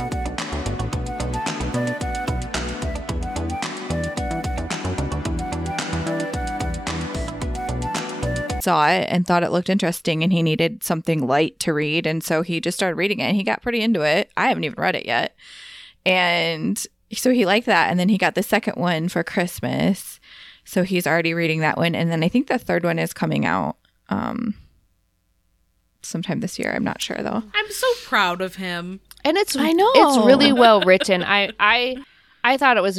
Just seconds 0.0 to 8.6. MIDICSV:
0, 0, Header, 1, 8, 480
1, 0, Start_track
1, 0, Key_signature, 2, "minor"
1, 0, Tempo, 540541
1, 825, Time_signature, 4, 2, 24, 8
1, 7639, End_track
2, 0, Start_track
2, 0, Title_t, "Flute"
2, 0, Program_c, 0, 73
2, 106, Note_on_c, 0, 78, 87
2, 210, Note_off_c, 0, 78, 0
2, 946, Note_on_c, 0, 78, 80
2, 1050, Note_off_c, 0, 78, 0
2, 1186, Note_on_c, 0, 81, 80
2, 1290, Note_off_c, 0, 81, 0
2, 1544, Note_on_c, 0, 74, 83
2, 1753, Note_off_c, 0, 74, 0
2, 1784, Note_on_c, 0, 78, 93
2, 1994, Note_off_c, 0, 78, 0
2, 2025, Note_on_c, 0, 78, 78
2, 2129, Note_off_c, 0, 78, 0
2, 2504, Note_on_c, 0, 76, 76
2, 2609, Note_off_c, 0, 76, 0
2, 2864, Note_on_c, 0, 78, 76
2, 2969, Note_off_c, 0, 78, 0
2, 3107, Note_on_c, 0, 79, 73
2, 3211, Note_off_c, 0, 79, 0
2, 3465, Note_on_c, 0, 74, 87
2, 3674, Note_off_c, 0, 74, 0
2, 3707, Note_on_c, 0, 78, 87
2, 3915, Note_off_c, 0, 78, 0
2, 3946, Note_on_c, 0, 78, 87
2, 4050, Note_off_c, 0, 78, 0
2, 4784, Note_on_c, 0, 78, 80
2, 4889, Note_off_c, 0, 78, 0
2, 5027, Note_on_c, 0, 79, 82
2, 5130, Note_off_c, 0, 79, 0
2, 5384, Note_on_c, 0, 74, 80
2, 5593, Note_off_c, 0, 74, 0
2, 5626, Note_on_c, 0, 78, 89
2, 5835, Note_off_c, 0, 78, 0
2, 5864, Note_on_c, 0, 78, 81
2, 5969, Note_off_c, 0, 78, 0
2, 6344, Note_on_c, 0, 76, 77
2, 6449, Note_off_c, 0, 76, 0
2, 6706, Note_on_c, 0, 78, 76
2, 6810, Note_off_c, 0, 78, 0
2, 6946, Note_on_c, 0, 81, 74
2, 7050, Note_off_c, 0, 81, 0
2, 7305, Note_on_c, 0, 74, 85
2, 7514, Note_off_c, 0, 74, 0
2, 7544, Note_on_c, 0, 78, 91
2, 7639, Note_off_c, 0, 78, 0
2, 7639, End_track
3, 0, Start_track
3, 0, Title_t, "Clean electric guitar"
3, 0, Program_c, 1, 27
3, 227, Note_on_c, 1, 62, 80
3, 301, Note_off_c, 1, 62, 0
3, 585, Note_on_c, 1, 62, 77
3, 660, Note_off_c, 1, 62, 0
3, 704, Note_on_c, 1, 66, 76
3, 779, Note_off_c, 1, 66, 0
3, 824, Note_on_c, 1, 59, 100
3, 899, Note_off_c, 1, 59, 0
3, 1064, Note_on_c, 1, 62, 93
3, 1139, Note_off_c, 1, 62, 0
3, 1423, Note_on_c, 1, 59, 79
3, 1499, Note_off_c, 1, 59, 0
3, 1662, Note_on_c, 1, 62, 82
3, 1738, Note_off_c, 1, 62, 0
3, 2022, Note_on_c, 1, 64, 82
3, 2098, Note_off_c, 1, 64, 0
3, 2263, Note_on_c, 1, 64, 76
3, 2338, Note_off_c, 1, 64, 0
3, 2623, Note_on_c, 1, 62, 75
3, 2698, Note_off_c, 1, 62, 0
3, 2742, Note_on_c, 1, 64, 93
3, 2818, Note_off_c, 1, 64, 0
3, 2983, Note_on_c, 1, 62, 73
3, 3059, Note_off_c, 1, 62, 0
3, 3465, Note_on_c, 1, 59, 74
3, 3539, Note_off_c, 1, 59, 0
3, 3705, Note_on_c, 1, 59, 92
3, 3780, Note_off_c, 1, 59, 0
3, 4063, Note_on_c, 1, 62, 79
3, 4138, Note_off_c, 1, 62, 0
3, 4424, Note_on_c, 1, 62, 77
3, 4499, Note_off_c, 1, 62, 0
3, 4546, Note_on_c, 1, 66, 79
3, 4620, Note_off_c, 1, 66, 0
3, 4667, Note_on_c, 1, 64, 97
3, 4741, Note_off_c, 1, 64, 0
3, 4905, Note_on_c, 1, 62, 88
3, 4980, Note_off_c, 1, 62, 0
3, 5266, Note_on_c, 1, 59, 85
3, 5340, Note_off_c, 1, 59, 0
3, 5506, Note_on_c, 1, 62, 77
3, 5580, Note_off_c, 1, 62, 0
3, 5865, Note_on_c, 1, 59, 80
3, 5940, Note_off_c, 1, 59, 0
3, 6106, Note_on_c, 1, 62, 80
3, 6180, Note_off_c, 1, 62, 0
3, 6466, Note_on_c, 1, 64, 77
3, 6540, Note_off_c, 1, 64, 0
3, 6585, Note_on_c, 1, 59, 96
3, 6660, Note_off_c, 1, 59, 0
3, 6826, Note_on_c, 1, 62, 71
3, 6900, Note_off_c, 1, 62, 0
3, 7305, Note_on_c, 1, 59, 78
3, 7380, Note_off_c, 1, 59, 0
3, 7547, Note_on_c, 1, 59, 93
3, 7621, Note_off_c, 1, 59, 0
3, 7639, End_track
4, 0, Start_track
4, 0, Title_t, "Tine electric piano"
4, 0, Program_c, 2, 4
4, 0, Note_on_c, 2, 57, 86
4, 0, Note_on_c, 2, 59, 79
4, 0, Note_on_c, 2, 62, 77
4, 0, Note_on_c, 2, 66, 77
4, 0, Note_on_c, 2, 69, 95
4, 248, Note_off_c, 2, 57, 0
4, 249, Note_off_c, 2, 59, 0
4, 249, Note_off_c, 2, 62, 0
4, 249, Note_off_c, 2, 66, 0
4, 250, Note_off_c, 2, 69, 0
4, 342, Note_on_c, 2, 57, 92
4, 343, Note_on_c, 2, 59, 77
4, 344, Note_on_c, 2, 62, 79
4, 345, Note_on_c, 2, 66, 78
4, 347, Note_on_c, 2, 73, 103
4, 728, Note_off_c, 2, 57, 0
4, 728, Note_off_c, 2, 59, 0
4, 729, Note_off_c, 2, 62, 0
4, 729, Note_off_c, 2, 66, 0
4, 730, Note_off_c, 2, 73, 0
4, 824, Note_on_c, 2, 57, 90
4, 824, Note_on_c, 2, 59, 84
4, 826, Note_on_c, 2, 62, 83
4, 827, Note_on_c, 2, 66, 88
4, 828, Note_on_c, 2, 71, 105
4, 1209, Note_off_c, 2, 57, 0
4, 1209, Note_off_c, 2, 59, 0
4, 1210, Note_off_c, 2, 62, 0
4, 1210, Note_off_c, 2, 66, 0
4, 1211, Note_off_c, 2, 71, 0
4, 1302, Note_on_c, 2, 57, 83
4, 1303, Note_on_c, 2, 59, 77
4, 1304, Note_on_c, 2, 62, 73
4, 1306, Note_on_c, 2, 66, 74
4, 1307, Note_on_c, 2, 71, 95
4, 1688, Note_off_c, 2, 57, 0
4, 1688, Note_off_c, 2, 59, 0
4, 1689, Note_off_c, 2, 62, 0
4, 1690, Note_off_c, 2, 66, 0
4, 1690, Note_off_c, 2, 71, 0
4, 1783, Note_on_c, 2, 57, 78
4, 1783, Note_on_c, 2, 59, 73
4, 1785, Note_on_c, 2, 62, 75
4, 1786, Note_on_c, 2, 66, 74
4, 1787, Note_on_c, 2, 71, 90
4, 2168, Note_off_c, 2, 57, 0
4, 2168, Note_off_c, 2, 59, 0
4, 2169, Note_off_c, 2, 62, 0
4, 2170, Note_off_c, 2, 66, 0
4, 2170, Note_off_c, 2, 71, 0
4, 2264, Note_on_c, 2, 57, 93
4, 2265, Note_on_c, 2, 59, 83
4, 2267, Note_on_c, 2, 62, 85
4, 2268, Note_on_c, 2, 66, 86
4, 2269, Note_on_c, 2, 71, 99
4, 2649, Note_off_c, 2, 57, 0
4, 2649, Note_off_c, 2, 59, 0
4, 2650, Note_off_c, 2, 62, 0
4, 2651, Note_off_c, 2, 66, 0
4, 2651, Note_off_c, 2, 71, 0
4, 2742, Note_on_c, 2, 55, 86
4, 2742, Note_on_c, 2, 59, 76
4, 2744, Note_on_c, 2, 62, 76
4, 2746, Note_on_c, 2, 64, 76
4, 2746, Note_on_c, 2, 71, 91
4, 3128, Note_off_c, 2, 55, 0
4, 3128, Note_off_c, 2, 59, 0
4, 3129, Note_off_c, 2, 62, 0
4, 3130, Note_off_c, 2, 64, 0
4, 3130, Note_off_c, 2, 71, 0
4, 3221, Note_on_c, 2, 55, 80
4, 3223, Note_on_c, 2, 59, 73
4, 3225, Note_on_c, 2, 62, 72
4, 3225, Note_on_c, 2, 64, 72
4, 3227, Note_on_c, 2, 66, 87
4, 3607, Note_off_c, 2, 55, 0
4, 3608, Note_off_c, 2, 59, 0
4, 3609, Note_off_c, 2, 62, 0
4, 3609, Note_off_c, 2, 64, 0
4, 3610, Note_off_c, 2, 66, 0
4, 3700, Note_on_c, 2, 55, 89
4, 3702, Note_on_c, 2, 59, 78
4, 3702, Note_on_c, 2, 62, 80
4, 3704, Note_on_c, 2, 64, 81
4, 3706, Note_on_c, 2, 71, 94
4, 4087, Note_off_c, 2, 55, 0
4, 4088, Note_off_c, 2, 59, 0
4, 4088, Note_off_c, 2, 62, 0
4, 4089, Note_off_c, 2, 64, 0
4, 4090, Note_off_c, 2, 71, 0
4, 4182, Note_on_c, 2, 55, 91
4, 4183, Note_on_c, 2, 59, 78
4, 4184, Note_on_c, 2, 62, 80
4, 4185, Note_on_c, 2, 64, 80
4, 4186, Note_on_c, 2, 66, 97
4, 4568, Note_off_c, 2, 55, 0
4, 4568, Note_off_c, 2, 59, 0
4, 4569, Note_off_c, 2, 62, 0
4, 4569, Note_off_c, 2, 64, 0
4, 4570, Note_off_c, 2, 66, 0
4, 4662, Note_on_c, 2, 55, 92
4, 4663, Note_on_c, 2, 59, 85
4, 4665, Note_on_c, 2, 62, 86
4, 4666, Note_on_c, 2, 64, 90
4, 4667, Note_on_c, 2, 66, 102
4, 5048, Note_off_c, 2, 55, 0
4, 5048, Note_off_c, 2, 59, 0
4, 5049, Note_off_c, 2, 62, 0
4, 5050, Note_off_c, 2, 64, 0
4, 5050, Note_off_c, 2, 66, 0
4, 5144, Note_on_c, 2, 55, 82
4, 5145, Note_on_c, 2, 59, 80
4, 5146, Note_on_c, 2, 62, 78
4, 5147, Note_on_c, 2, 64, 77
4, 5149, Note_on_c, 2, 71, 93
4, 5529, Note_off_c, 2, 55, 0
4, 5529, Note_off_c, 2, 59, 0
4, 5530, Note_off_c, 2, 62, 0
4, 5530, Note_off_c, 2, 64, 0
4, 5531, Note_off_c, 2, 71, 0
4, 5620, Note_on_c, 2, 55, 79
4, 5623, Note_on_c, 2, 59, 73
4, 5623, Note_on_c, 2, 62, 73
4, 5625, Note_on_c, 2, 64, 73
4, 5625, Note_on_c, 2, 74, 88
4, 6007, Note_off_c, 2, 55, 0
4, 6008, Note_off_c, 2, 59, 0
4, 6008, Note_off_c, 2, 62, 0
4, 6009, Note_off_c, 2, 64, 0
4, 6009, Note_off_c, 2, 74, 0
4, 6103, Note_on_c, 2, 55, 89
4, 6103, Note_on_c, 2, 59, 82
4, 6105, Note_on_c, 2, 62, 84
4, 6106, Note_on_c, 2, 64, 84
4, 6107, Note_on_c, 2, 71, 100
4, 6488, Note_off_c, 2, 55, 0
4, 6488, Note_off_c, 2, 59, 0
4, 6489, Note_off_c, 2, 62, 0
4, 6490, Note_off_c, 2, 64, 0
4, 6490, Note_off_c, 2, 71, 0
4, 6583, Note_on_c, 2, 57, 84
4, 6583, Note_on_c, 2, 59, 76
4, 6585, Note_on_c, 2, 62, 74
4, 6586, Note_on_c, 2, 66, 76
4, 6587, Note_on_c, 2, 71, 91
4, 6968, Note_off_c, 2, 57, 0
4, 6968, Note_off_c, 2, 59, 0
4, 6969, Note_off_c, 2, 62, 0
4, 6970, Note_off_c, 2, 66, 0
4, 6970, Note_off_c, 2, 71, 0
4, 7063, Note_on_c, 2, 57, 79
4, 7064, Note_on_c, 2, 59, 73
4, 7065, Note_on_c, 2, 62, 71
4, 7065, Note_on_c, 2, 66, 73
4, 7068, Note_on_c, 2, 71, 87
4, 7448, Note_off_c, 2, 57, 0
4, 7449, Note_off_c, 2, 59, 0
4, 7449, Note_off_c, 2, 62, 0
4, 7449, Note_off_c, 2, 66, 0
4, 7451, Note_off_c, 2, 71, 0
4, 7544, Note_on_c, 2, 57, 87
4, 7545, Note_on_c, 2, 59, 76
4, 7546, Note_on_c, 2, 62, 77
4, 7547, Note_on_c, 2, 66, 78
4, 7548, Note_on_c, 2, 71, 94
4, 7639, Note_off_c, 2, 57, 0
4, 7639, Note_off_c, 2, 59, 0
4, 7639, Note_off_c, 2, 62, 0
4, 7639, Note_off_c, 2, 66, 0
4, 7639, Note_off_c, 2, 71, 0
4, 7639, End_track
5, 0, Start_track
5, 0, Title_t, "Ambient pad"
5, 0, Program_c, 3, 92
5, 0, Note_on_c, 3, 50, 80
5, 0, Note_on_c, 3, 57, 72
5, 0, Note_on_c, 3, 59, 88
5, 2710, Note_off_c, 3, 50, 0
5, 2710, Note_off_c, 3, 57, 0
5, 2710, Note_off_c, 3, 59, 0
5, 2744, Note_on_c, 3, 55, 92
5, 2744, Note_on_c, 3, 62, 76
5, 2745, Note_on_c, 3, 52, 86
5, 6549, Note_off_c, 3, 52, 0
5, 6549, Note_off_c, 3, 55, 0
5, 6585, Note_on_c, 3, 57, 83
5, 6586, Note_on_c, 3, 59, 75
5, 7639, Note_off_c, 3, 57, 0
5, 7639, Note_off_c, 3, 59, 0
5, 7639, Note_off_c, 3, 62, 0
5, 7639, End_track
6, 0, Start_track
6, 0, Title_t, "Analog synth bass"
6, 0, Program_c, 4, 38
6, 226, Note_on_c, 4, 35, 93
6, 307, Note_off_c, 4, 35, 0
6, 465, Note_on_c, 4, 38, 96
6, 546, Note_off_c, 4, 38, 0
6, 584, Note_on_c, 4, 31, 99
6, 666, Note_off_c, 4, 31, 0
6, 705, Note_on_c, 4, 33, 94
6, 786, Note_off_c, 4, 33, 0
6, 825, Note_on_c, 4, 35, 106
6, 987, Note_off_c, 4, 35, 0
6, 1065, Note_on_c, 4, 35, 108
6, 1227, Note_off_c, 4, 35, 0
6, 1424, Note_on_c, 4, 35, 87
6, 1506, Note_off_c, 4, 35, 0
6, 1544, Note_on_c, 4, 47, 105
6, 1707, Note_off_c, 4, 47, 0
6, 2024, Note_on_c, 4, 35, 91
6, 2187, Note_off_c, 4, 35, 0
6, 2263, Note_on_c, 4, 35, 94
6, 2426, Note_off_c, 4, 35, 0
6, 2506, Note_on_c, 4, 38, 94
6, 2668, Note_off_c, 4, 38, 0
6, 2745, Note_on_c, 4, 40, 111
6, 2907, Note_off_c, 4, 40, 0
6, 2984, Note_on_c, 4, 40, 107
6, 3147, Note_off_c, 4, 40, 0
6, 3463, Note_on_c, 4, 40, 90
6, 3626, Note_off_c, 4, 40, 0
6, 3706, Note_on_c, 4, 52, 45
6, 3753, Note_off_c, 4, 52, 0
6, 3823, Note_on_c, 4, 52, 91
6, 3905, Note_off_c, 4, 52, 0
6, 4063, Note_on_c, 4, 40, 106
6, 4145, Note_off_c, 4, 40, 0
6, 4304, Note_on_c, 4, 42, 97
6, 4385, Note_off_c, 4, 42, 0
6, 4424, Note_on_c, 4, 37, 100
6, 4505, Note_off_c, 4, 37, 0
6, 4543, Note_on_c, 4, 38, 88
6, 4625, Note_off_c, 4, 38, 0
6, 4665, Note_on_c, 4, 40, 113
6, 4827, Note_off_c, 4, 40, 0
6, 4903, Note_on_c, 4, 40, 112
6, 5066, Note_off_c, 4, 40, 0
6, 5263, Note_on_c, 4, 40, 100
6, 5345, Note_off_c, 4, 40, 0
6, 5384, Note_on_c, 4, 52, 102
6, 5547, Note_off_c, 4, 52, 0
6, 5865, Note_on_c, 4, 40, 101
6, 6027, Note_off_c, 4, 40, 0
6, 6105, Note_on_c, 4, 40, 98
6, 6267, Note_off_c, 4, 40, 0
6, 6346, Note_on_c, 4, 33, 91
6, 6586, Note_on_c, 4, 35, 110
6, 6599, Note_off_c, 4, 33, 0
6, 6748, Note_off_c, 4, 35, 0
6, 6825, Note_on_c, 4, 35, 102
6, 6987, Note_off_c, 4, 35, 0
6, 7304, Note_on_c, 4, 35, 92
6, 7466, Note_off_c, 4, 35, 0
6, 7545, Note_on_c, 4, 47, 46
6, 7593, Note_off_c, 4, 47, 0
6, 7639, End_track
7, 0, Start_track
7, 0, Title_t, "Muted clean electric guitar strokes"
7, 106, Note_on_c, 9, 29, 49
7, 195, Note_off_c, 9, 29, 0
7, 944, Note_on_c, 9, 29, 49
7, 1033, Note_off_c, 9, 29, 0
7, 1543, Note_on_c, 9, 29, 47
7, 1632, Note_off_c, 9, 29, 0
7, 2503, Note_on_c, 9, 29, 46
7, 2592, Note_off_c, 9, 29, 0
7, 2865, Note_on_c, 9, 29, 50
7, 2954, Note_off_c, 9, 29, 0
7, 3944, Note_on_c, 9, 29, 48
7, 4032, Note_off_c, 9, 29, 0
7, 4184, Note_on_c, 9, 29, 50
7, 4273, Note_off_c, 9, 29, 0
7, 4785, Note_on_c, 9, 29, 48
7, 4874, Note_off_c, 9, 29, 0
7, 5385, Note_on_c, 9, 29, 46
7, 5474, Note_off_c, 9, 29, 0
7, 6345, Note_on_c, 9, 29, 45
7, 6434, Note_off_c, 9, 29, 0
7, 6705, Note_on_c, 9, 29, 46
7, 6794, Note_off_c, 9, 29, 0
7, 7639, End_track
8, 0, Start_track
8, 0, Title_t, "Drums"
8, 105, Note_on_c, 9, 36, 98
8, 109, Note_on_c, 9, 42, 74
8, 194, Note_off_c, 9, 36, 0
8, 197, Note_off_c, 9, 42, 0
8, 228, Note_on_c, 9, 42, 62
8, 317, Note_off_c, 9, 42, 0
8, 341, Note_on_c, 9, 38, 83
8, 347, Note_on_c, 9, 39, 107
8, 347, Note_on_c, 9, 42, 92
8, 430, Note_off_c, 9, 38, 0
8, 436, Note_off_c, 9, 39, 0
8, 436, Note_off_c, 9, 42, 0
8, 467, Note_on_c, 9, 42, 51
8, 556, Note_off_c, 9, 42, 0
8, 586, Note_on_c, 9, 42, 89
8, 674, Note_off_c, 9, 42, 0
8, 707, Note_on_c, 9, 42, 56
8, 796, Note_off_c, 9, 42, 0
8, 825, Note_on_c, 9, 36, 106
8, 825, Note_on_c, 9, 42, 80
8, 913, Note_off_c, 9, 42, 0
8, 914, Note_off_c, 9, 36, 0
8, 946, Note_on_c, 9, 42, 54
8, 1034, Note_off_c, 9, 42, 0
8, 1068, Note_on_c, 9, 42, 85
8, 1157, Note_off_c, 9, 42, 0
8, 1187, Note_on_c, 9, 42, 57
8, 1276, Note_off_c, 9, 42, 0
8, 1301, Note_on_c, 9, 38, 93
8, 1307, Note_on_c, 9, 39, 120
8, 1308, Note_on_c, 9, 42, 104
8, 1390, Note_off_c, 9, 38, 0
8, 1396, Note_off_c, 9, 39, 0
8, 1396, Note_off_c, 9, 42, 0
8, 1427, Note_on_c, 9, 42, 62
8, 1515, Note_off_c, 9, 42, 0
8, 1547, Note_on_c, 9, 42, 77
8, 1636, Note_off_c, 9, 42, 0
8, 1663, Note_on_c, 9, 42, 62
8, 1752, Note_off_c, 9, 42, 0
8, 1785, Note_on_c, 9, 36, 81
8, 1787, Note_on_c, 9, 42, 101
8, 1874, Note_off_c, 9, 36, 0
8, 1876, Note_off_c, 9, 42, 0
8, 1907, Note_on_c, 9, 42, 70
8, 1996, Note_off_c, 9, 42, 0
8, 2024, Note_on_c, 9, 36, 100
8, 2027, Note_on_c, 9, 42, 76
8, 2113, Note_off_c, 9, 36, 0
8, 2116, Note_off_c, 9, 42, 0
8, 2146, Note_on_c, 9, 42, 61
8, 2235, Note_off_c, 9, 42, 0
8, 2260, Note_on_c, 9, 38, 86
8, 2266, Note_on_c, 9, 39, 103
8, 2266, Note_on_c, 9, 42, 88
8, 2349, Note_off_c, 9, 38, 0
8, 2354, Note_off_c, 9, 42, 0
8, 2355, Note_off_c, 9, 39, 0
8, 2385, Note_on_c, 9, 42, 51
8, 2474, Note_off_c, 9, 42, 0
8, 2505, Note_on_c, 9, 42, 85
8, 2506, Note_on_c, 9, 36, 86
8, 2593, Note_off_c, 9, 42, 0
8, 2594, Note_off_c, 9, 36, 0
8, 2625, Note_on_c, 9, 42, 52
8, 2714, Note_off_c, 9, 42, 0
8, 2744, Note_on_c, 9, 42, 84
8, 2745, Note_on_c, 9, 36, 108
8, 2833, Note_off_c, 9, 42, 0
8, 2834, Note_off_c, 9, 36, 0
8, 2865, Note_on_c, 9, 42, 53
8, 2953, Note_off_c, 9, 42, 0
8, 2986, Note_on_c, 9, 42, 77
8, 3074, Note_off_c, 9, 42, 0
8, 3105, Note_on_c, 9, 42, 56
8, 3194, Note_off_c, 9, 42, 0
8, 3220, Note_on_c, 9, 38, 91
8, 3226, Note_on_c, 9, 39, 121
8, 3227, Note_on_c, 9, 42, 109
8, 3309, Note_off_c, 9, 38, 0
8, 3315, Note_off_c, 9, 39, 0
8, 3315, Note_off_c, 9, 42, 0
8, 3346, Note_on_c, 9, 42, 65
8, 3435, Note_off_c, 9, 42, 0
8, 3468, Note_on_c, 9, 42, 74
8, 3557, Note_off_c, 9, 42, 0
8, 3584, Note_on_c, 9, 42, 64
8, 3672, Note_off_c, 9, 42, 0
8, 3705, Note_on_c, 9, 36, 87
8, 3707, Note_on_c, 9, 42, 97
8, 3794, Note_off_c, 9, 36, 0
8, 3796, Note_off_c, 9, 42, 0
8, 3827, Note_on_c, 9, 42, 71
8, 3916, Note_off_c, 9, 42, 0
8, 3944, Note_on_c, 9, 36, 101
8, 3947, Note_on_c, 9, 42, 73
8, 4033, Note_off_c, 9, 36, 0
8, 4036, Note_off_c, 9, 42, 0
8, 4066, Note_on_c, 9, 42, 60
8, 4155, Note_off_c, 9, 42, 0
8, 4180, Note_on_c, 9, 38, 83
8, 4186, Note_on_c, 9, 39, 110
8, 4186, Note_on_c, 9, 42, 85
8, 4269, Note_off_c, 9, 38, 0
8, 4275, Note_off_c, 9, 39, 0
8, 4275, Note_off_c, 9, 42, 0
8, 4305, Note_on_c, 9, 42, 52
8, 4394, Note_off_c, 9, 42, 0
8, 4425, Note_on_c, 9, 42, 89
8, 4514, Note_off_c, 9, 42, 0
8, 4544, Note_on_c, 9, 42, 54
8, 4633, Note_off_c, 9, 42, 0
8, 4664, Note_on_c, 9, 42, 82
8, 4665, Note_on_c, 9, 36, 106
8, 4753, Note_off_c, 9, 42, 0
8, 4754, Note_off_c, 9, 36, 0
8, 4785, Note_on_c, 9, 42, 55
8, 4874, Note_off_c, 9, 42, 0
8, 4908, Note_on_c, 9, 42, 82
8, 4996, Note_off_c, 9, 42, 0
8, 5026, Note_on_c, 9, 42, 59
8, 5115, Note_off_c, 9, 42, 0
8, 5140, Note_on_c, 9, 38, 97
8, 5146, Note_on_c, 9, 39, 112
8, 5147, Note_on_c, 9, 42, 101
8, 5229, Note_off_c, 9, 38, 0
8, 5235, Note_off_c, 9, 39, 0
8, 5236, Note_off_c, 9, 42, 0
8, 5266, Note_on_c, 9, 42, 64
8, 5355, Note_off_c, 9, 42, 0
8, 5388, Note_on_c, 9, 42, 78
8, 5477, Note_off_c, 9, 42, 0
8, 5505, Note_on_c, 9, 42, 64
8, 5593, Note_off_c, 9, 42, 0
8, 5626, Note_on_c, 9, 36, 85
8, 5628, Note_on_c, 9, 42, 97
8, 5715, Note_off_c, 9, 36, 0
8, 5717, Note_off_c, 9, 42, 0
8, 5748, Note_on_c, 9, 42, 69
8, 5837, Note_off_c, 9, 42, 0
8, 5865, Note_on_c, 9, 36, 99
8, 5867, Note_on_c, 9, 42, 76
8, 5953, Note_off_c, 9, 36, 0
8, 5956, Note_off_c, 9, 42, 0
8, 5986, Note_on_c, 9, 42, 60
8, 6075, Note_off_c, 9, 42, 0
8, 6100, Note_on_c, 9, 38, 86
8, 6106, Note_on_c, 9, 39, 108
8, 6106, Note_on_c, 9, 42, 86
8, 6189, Note_off_c, 9, 38, 0
8, 6195, Note_off_c, 9, 39, 0
8, 6195, Note_off_c, 9, 42, 0
8, 6226, Note_on_c, 9, 42, 53
8, 6315, Note_off_c, 9, 42, 0
8, 6345, Note_on_c, 9, 46, 90
8, 6346, Note_on_c, 9, 36, 89
8, 6434, Note_off_c, 9, 46, 0
8, 6435, Note_off_c, 9, 36, 0
8, 6467, Note_on_c, 9, 42, 54
8, 6555, Note_off_c, 9, 42, 0
8, 6585, Note_on_c, 9, 42, 83
8, 6586, Note_on_c, 9, 36, 104
8, 6674, Note_off_c, 9, 36, 0
8, 6674, Note_off_c, 9, 42, 0
8, 6705, Note_on_c, 9, 42, 57
8, 6794, Note_off_c, 9, 42, 0
8, 6826, Note_on_c, 9, 42, 77
8, 6915, Note_off_c, 9, 42, 0
8, 6945, Note_on_c, 9, 42, 57
8, 7034, Note_off_c, 9, 42, 0
8, 7060, Note_on_c, 9, 38, 99
8, 7064, Note_on_c, 9, 39, 95
8, 7066, Note_off_c, 9, 39, 0
8, 7066, Note_on_c, 9, 39, 119
8, 7066, Note_on_c, 9, 42, 107
8, 7148, Note_off_c, 9, 38, 0
8, 7154, Note_off_c, 9, 39, 0
8, 7155, Note_off_c, 9, 42, 0
8, 7187, Note_on_c, 9, 42, 62
8, 7275, Note_off_c, 9, 42, 0
8, 7307, Note_on_c, 9, 42, 75
8, 7396, Note_off_c, 9, 42, 0
8, 7424, Note_on_c, 9, 42, 65
8, 7513, Note_off_c, 9, 42, 0
8, 7545, Note_on_c, 9, 36, 83
8, 7547, Note_on_c, 9, 42, 95
8, 7634, Note_off_c, 9, 36, 0
8, 7636, Note_off_c, 9, 42, 0
8, 7639, End_track
0, 0, End_of_file